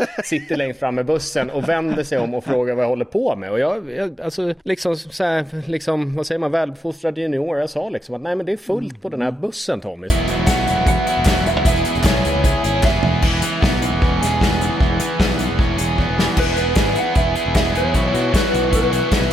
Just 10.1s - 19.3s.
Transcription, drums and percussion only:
10.28 closed hi-hat
10.47 kick, snare, clap, closed hi-hat
10.67 closed hi-hat
10.87 kick, closed hi-hat
11.07 closed hi-hat
11.25 kick, snare, clap, closed hi-hat
11.37 closed hi-hat
11.46 closed hi-hat
11.65 kick, closed hi-hat
11.76 closed hi-hat
11.85 closed hi-hat
11.95 closed hi-hat
12.03 kick, snare, clap, closed hi-hat
12.25 closed hi-hat
12.44 kick, closed hi-hat
12.64 closed hi-hat
12.83 kick, snare, clap
13.03 floor tom
13.22 kick, crash
13.42 closed hi-hat
13.62 kick, snare
13.82 closed hi-hat
14.02 kick
14.23 snare, closed hi-hat
14.41 kick, snare
14.61 closed hi-hat
14.80 kick
15.00 closed hi-hat
15.20 kick, snare
15.39 closed hi-hat
15.59 kick
15.78 closed hi-hat
15.98 kick
16.19 snare
16.37 kick, crash
16.56 closed hi-hat
16.75 kick, snare, closed hi-hat
16.95 closed hi-hat
17.15 kick, closed hi-hat
17.35 closed hi-hat
17.55 kick, snare, closed hi-hat
17.75 closed hi-hat
17.94 kick, closed hi-hat
18.14 closed hi-hat
18.34 kick, snare, closed hi-hat
18.54 closed hi-hat
18.73 kick, closed hi-hat
18.93 closed hi-hat
19.12 kick, snare, closed hi-hat

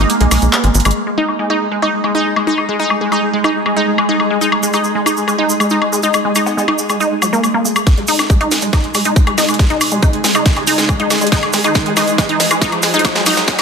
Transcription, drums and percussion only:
0.10 closed hi-hat, cabasa
0.21 closed hi-hat
0.31 open hi-hat, cabasa, high woodblock
0.42 closed hi-hat, cabasa
0.53 clap, closed hi-hat, cabasa, high woodblock
0.64 closed hi-hat
0.74 closed hi-hat, cabasa
0.80 closed hi-hat
0.85 closed hi-hat, cabasa, high woodblock
0.91 closed hi-hat
0.96 crash, high woodblock
1.28 high woodblock
1.50 high woodblock
1.82 high woodblock
2.04 high woodblock
2.36 high woodblock
2.58 high woodblock
2.90 high woodblock
3.12 high woodblock
3.44 high woodblock
3.66 high woodblock
3.98 high woodblock
4.20 high woodblock
4.42 cabasa
4.52 high woodblock
4.63 cabasa
4.73 cabasa, high woodblock
4.84 cabasa
5.06 cabasa, high woodblock
5.17 cabasa
5.28 cabasa, high woodblock
5.50 cabasa
5.60 cabasa, high woodblock
5.70 cabasa
5.82 high woodblock
5.93 cabasa
6.03 cabasa
6.14 cabasa, high woodblock
6.35 cabasa, high woodblock
6.47 cabasa
6.58 cabasa
6.68 high woodblock
6.78 cabasa
6.89 cabasa, high woodblock
7.00 cabasa
7.22 cabasa, high woodblock
7.33 cabasa
7.44 cabasa, high woodblock
7.65 cabasa
7.76 cabasa, high woodblock
7.87 kick, snare, closed hi-hat, cabasa, high woodblock
7.97 closed hi-hat
8.07 open hi-hat, cabasa
8.19 snare, closed hi-hat, cabasa, high woodblock
8.30 kick, closed hi-hat, cabasa
8.41 closed hi-hat, high woodblock
8.51 snare, open hi-hat, cabasa
8.61 closed hi-hat, cabasa
8.73 kick, snare, closed hi-hat, cabasa, high woodblock
8.84 closed hi-hat
8.94 open hi-hat, cabasa, high woodblock
9.04 closed hi-hat, cabasa
9.16 kick, closed hi-hat, cabasa
9.27 closed hi-hat, high woodblock
9.38 snare, open hi-hat, cabasa
9.49 closed hi-hat, cabasa, high woodblock
9.54 closed hi-hat
9.59 kick, snare, cabasa
9.70 closed hi-hat
9.81 open hi-hat, cabasa, high woodblock
9.91 closed hi-hat, cabasa
10.03 kick, closed hi-hat, cabasa, high woodblock
10.13 closed hi-hat
10.24 snare, open hi-hat, cabasa
10.35 closed hi-hat, cabasa, high woodblock
10.46 kick, snare, closed hi-hat, cabasa
10.56 closed hi-hat, high woodblock
10.67 open hi-hat, cabasa
10.78 snare, closed hi-hat, cabasa
10.89 kick, closed hi-hat, cabasa, high woodblock
11.00 closed hi-hat
11.10 snare, open hi-hat, cabasa, high woodblock
11.21 closed hi-hat, cabasa
11.27 closed hi-hat
11.32 kick, snare, closed hi-hat, cabasa
11.43 closed hi-hat, high woodblock
11.53 snare, open hi-hat, cabasa
11.64 closed hi-hat, cabasa, high woodblock
11.75 kick, snare, closed hi-hat, cabasa
11.86 closed hi-hat
11.97 snare, open hi-hat, cabasa, high woodblock
12.08 closed hi-hat, cabasa
12.18 kick, snare, closed hi-hat, cabasa, high woodblock
12.29 closed hi-hat
12.40 snare, open hi-hat, cabasa
12.50 closed hi-hat, cabasa, high woodblock
12.62 kick, snare, closed hi-hat, cabasa
12.72 closed hi-hat, high woodblock
12.82 snare, open hi-hat, cabasa
12.94 closed hi-hat, cabasa
12.99 closed hi-hat
13.04 kick, snare, cabasa, high woodblock
13.15 snare, closed hi-hat
13.26 snare, open hi-hat, cabasa, high woodblock
13.37 snare, closed hi-hat, cabasa
13.48 kick, snare, closed hi-hat, cabasa

